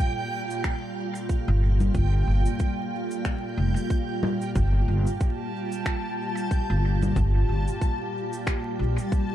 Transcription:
Already playing: ambient pad A#2 G3 F4 A4, synth texture G5
0.51 cabasa
0.64 finger snap, kick, cabasa
1.15 cabasa
1.29 kick, cabasa
1.48 upright bass G1
1.81 low conga, cabasa
1.94 upright bass G1, kick, cabasa
2.27 upright bass G1
2.46 cabasa
2.59 kick, cabasa
3.11 cabasa
3.25 finger snap, kick, cabasa
3.57 upright bass F1, ambient pad G4
3.77 cabasa
3.90 kick, cabasa
4.23 low conga
4.41 cabasa
4.55 upright bass G1, synth texture A5, kick, cabasa
4.88 upright bass G1
5.07 cabasa
5.21 kick, cabasa
5.72 cabasa
5.86 finger snap, kick, cabasa
6.37 cabasa
6.51 kick, cabasa
6.70 upright bass G1
7.03 low conga, cabasa
7.16 upright bass G1, kick, cabasa
7.49 upright bass G1
7.68 cabasa
7.81 kick, cabasa
8.33 cabasa
8.47 finger snap, kick, cabasa
8.79 upright bass A#1
8.98 cabasa
9.12 kick, cabasa

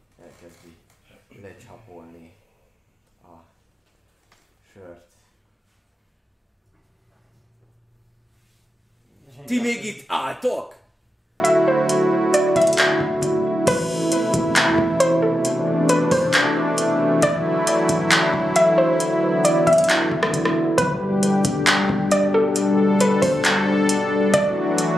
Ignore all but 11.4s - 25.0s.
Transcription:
Already playing: 808-style bass D1, analog synth pad D3 F#3 A3 E4 F#4
11.44 synth pluck E5, closed hi-hat
11.68 synth pluck C5
11.89 closed hi-hat
12.34 synth pluck D5, closed hi-hat
12.56 808-style bass D1, synth pluck E5, kick, closed hi-hat
12.62 closed hi-hat
12.67 closed hi-hat
12.73 closed hi-hat
12.78 808-style bass C1, clap, closed hi-hat
13.00 808-style bass D1, kick
13.22 808-style bass D1, kick, closed hi-hat
13.67 808-style bass A1, analog synth pad B2 C3 E3 A3 E4, synth pluck B4, kick, closed hi-hat, crash
14.12 closed hi-hat
14.34 808-style bass A1, kick, closed hi-hat
14.56 clap, closed hi-hat
14.67 808-style bass E2
14.78 808-style bass A1, kick
15.00 synth pluck C5, closed hi-hat
15.22 synth pluck A4
15.45 analog synth pad D4, closed hi-hat
15.89 synth pluck B4, closed hi-hat
16.11 808-style bass A1, synth pluck C5, kick, open hi-hat
16.34 clap, closed hi-hat
16.78 closed hi-hat
17.22 808-style bass D1, analog synth pad D3 F#3 E4, synth pluck D5, kick, closed hi-hat
17.67 closed hi-hat
17.89 808-style bass D1, kick, closed hi-hat
18.11 clap, closed hi-hat
18.34 808-style bass D1, kick
18.56 synth pluck E5, closed hi-hat
18.78 synth pluck C5
19.00 analog synth pad B3, closed hi-hat
19.45 synth pluck D5, closed hi-hat
19.67 808-style bass D1, synth pluck E5, kick, closed hi-hat
19.73 closed hi-hat
19.78 closed hi-hat
19.84 closed hi-hat
19.89 808-style bass C1, clap, closed hi-hat
20.12 808-style bass D1, kick
20.23 cross-stick
20.33 808-style bass D1, kick, closed hi-hat
20.45 cross-stick
20.78 808-style bass G1, analog synth pad B2 G3 D4 G4, synth pluck B4, kick, closed hi-hat
21.23 closed hi-hat
21.45 808-style bass G1, kick, closed hi-hat
21.67 clap, closed hi-hat
21.78 808-style bass D2
21.89 808-style bass G1, kick
22.11 synth pluck D5, closed hi-hat
22.34 synth pluck A4
22.56 analog synth pad A4, closed hi-hat
23.00 synth pluck B4, closed hi-hat
23.22 808-style bass G1, synth pluck C5, kick, open hi-hat
23.45 clap, closed hi-hat
23.89 closed hi-hat
24.34 808-style bass D1, analog synth pad E3 F#3 A3 F#4, synth pluck D5, kick, closed hi-hat
24.78 closed hi-hat

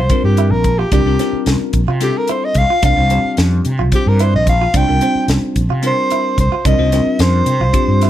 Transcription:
Already playing: clean electric guitar F4, soprano saxophone C5
0.10 tine electric piano G3 C4 D4 F4 A#4, kick, closed hi-hat
0.24 fretless electric bass G2, soprano saxophone G4
0.37 clean electric guitar E4, closed hi-hat
0.50 fretless electric bass A#1, soprano saxophone A#4
0.64 kick, closed hi-hat
0.79 clean electric guitar F4, soprano saxophone G4
0.91 fretless electric bass C2, tine electric piano G3 C4 D4 F4 A#4, clean electric guitar D4, soprano saxophone G4, kick, closed hi-hat
1.05 fretless electric bass C2, tine electric piano G3 C4 D4 F4 A#4
1.19 tine electric piano G3 C4 D4 F4 A#4, clean electric guitar C4, snare, closed hi-hat
1.33 muted fretless electric bass stroke
1.46 fretless electric bass C2, snare, closed hi-hat
1.60 muted fretless electric bass stroke
1.73 fretless electric bass A#1, kick, closed hi-hat
1.88 fretless electric bass C3, clean electric guitar F4
2.00 tine electric piano G3 C4 D4 F4 A4, soprano saxophone G4, snare, closed hi-hat
2.18 soprano saxophone A#4
2.28 clean electric guitar E4, soprano saxophone C5, closed hi-hat
2.45 soprano saxophone D#5
2.54 fretless electric bass C2, soprano saxophone F5, kick, closed hi-hat
2.69 clean electric guitar F4, muted fretless electric bass stroke
2.82 fretless electric bass C2, tine electric piano G3 C4 D4 F4 A#4, clean electric guitar D4, soprano saxophone F5, kick, closed hi-hat
2.95 fretless electric bass C2, tine electric piano G3 C4 D4 F4 C5
3.10 tine electric piano G3 C4 D4 F4 G4, clean electric guitar C4, closed hi-hat
3.24 muted fretless electric bass stroke
3.37 fretless electric bass F2, snare, closed hi-hat
3.65 fretless electric bass C3, closed hi-hat
3.79 fretless electric bass C2, clean electric guitar F4
3.92 tine electric piano G3 C4 D4 F4 C5, soprano saxophone G4, kick, closed hi-hat
4.06 fretless electric bass G2, soprano saxophone A#4
4.19 clean electric guitar E4, soprano saxophone C5, closed hi-hat
4.34 fretless electric bass A#1, soprano saxophone D#5
4.47 soprano saxophone F5, kick, closed hi-hat
4.62 clean electric guitar F4
4.74 fretless electric bass C2, tine electric piano G3 C4 D4 F4 C5, clean electric guitar D4, soprano saxophone G5, kick, closed hi-hat
4.88 fretless electric bass C2, tine electric piano G3 C4 D4 F4 A#4
5.01 tine electric piano G3 C4 D4 F4 C5, clean electric guitar C4, closed hi-hat
5.15 muted fretless electric bass stroke
5.28 fretless electric bass C2, snare, closed hi-hat
5.56 fretless electric bass A#1, kick, closed hi-hat
5.69 fretless electric bass C3, clean electric guitar F4
5.82 tine electric piano G3 C4 D4 F4 A#4, closed hi-hat
5.87 soprano saxophone C5
6.11 clean electric guitar E4, closed hi-hat
6.38 fretless electric bass C2, soprano saxophone C5, kick, closed hi-hat
6.52 clean electric guitar F4, muted fretless electric bass stroke
6.65 fretless electric bass C2, tine electric piano G3 C4 D4 F4 A#4, clean electric guitar D4, soprano saxophone D#5, kick, closed hi-hat
6.78 fretless electric bass C2, tine electric piano G3 C4 D4 F4 C5
6.92 tine electric piano G3 C4 D4 F4 A#4, clean electric guitar C4, snare, closed hi-hat
7.06 muted fretless electric bass stroke
7.19 fretless electric bass F2, soprano saxophone C5, snare, closed hi-hat
7.46 fretless electric bass C3, closed hi-hat
7.60 fretless electric bass C2, clean electric guitar F4
7.73 tine electric piano G3 C4 D4 F4 G4, kick, closed hi-hat
7.88 fretless electric bass G2
8.02 clean electric guitar E4, snare, closed hi-hat

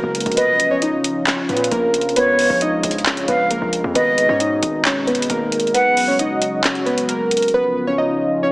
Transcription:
Already playing: analog synth pad C#3 F#3 G#3 F#4, synth keys A#3 A#4
0.04 808-style bass F#1
0.15 closed hi-hat
0.20 closed hi-hat
0.26 808-style bass A#1, closed hi-hat
0.32 closed hi-hat
0.37 analog synth pad F3 C#4 F4, synth keys B3 B4, flute D#5, closed hi-hat
0.60 closed hi-hat
0.71 synth keys C#4 C#5
0.82 synth keys D#4 D#5, closed hi-hat
1.04 closed hi-hat
1.27 synth keys C#4 C#5, clap, closed hi-hat
1.49 808-style bass A#2, synth keys B3 B4, closed hi-hat
1.57 closed hi-hat
1.64 closed hi-hat
1.71 808-style bass A#1, synth keys A#3 A#4, closed hi-hat
1.94 closed hi-hat
2.01 closed hi-hat
2.09 closed hi-hat
2.16 analog synth pad G#3, synth keys B3 B4, flute C#5, closed hi-hat
2.39 open hi-hat
2.50 808-style bass A#1, synth keys C#4 C#5
2.61 synth keys D#4 D#5, closed hi-hat
2.83 808-style bass A#1, closed hi-hat
2.91 closed hi-hat
2.98 closed hi-hat
3.06 synth keys C#4 C#5, clap, closed hi-hat
3.17 closed hi-hat
3.28 808-style bass A#1, synth keys B3 B4, flute F5, closed hi-hat
3.50 synth keys A#3 A#4, closed hi-hat
3.62 808-style bass A#1
3.73 closed hi-hat
3.84 808-style bass F2
3.95 808-style bass G#1, analog synth pad B2 D#4, synth keys B3 B4, flute D#5, closed hi-hat
4.18 closed hi-hat
4.29 808-style bass G#2, synth keys C#4 C#5
4.40 synth keys D#4 D#5, closed hi-hat
4.63 808-style bass G#1, closed hi-hat
4.85 synth keys C#4 C#5, clap, closed hi-hat
5.07 synth keys B3 B4, closed hi-hat
5.15 closed hi-hat
5.22 closed hi-hat
5.30 808-style bass G#1, synth keys A#3 A#4, closed hi-hat
5.52 closed hi-hat
5.60 closed hi-hat
5.67 closed hi-hat
5.74 analog synth pad C#3 F#3 F#4, synth keys B3 B4, flute F#5, closed hi-hat
5.97 open hi-hat
6.08 synth keys C#4 C#5
6.19 synth keys D#4 D#5, closed hi-hat
6.42 closed hi-hat
6.64 synth keys C#4 C#5, clap, closed hi-hat
6.75 closed hi-hat
6.86 synth keys B3 B4, closed hi-hat
6.98 closed hi-hat
7.09 synth keys A#3 A#4, closed hi-hat
7.31 closed hi-hat
7.37 closed hi-hat
7.42 closed hi-hat
7.48 closed hi-hat
7.54 analog synth pad C#3 F3 C#4 F4, synth keys B3 B4
7.87 synth keys C#4 C#5
7.98 synth keys D#4 D#5
8.43 synth keys C#4 C#5

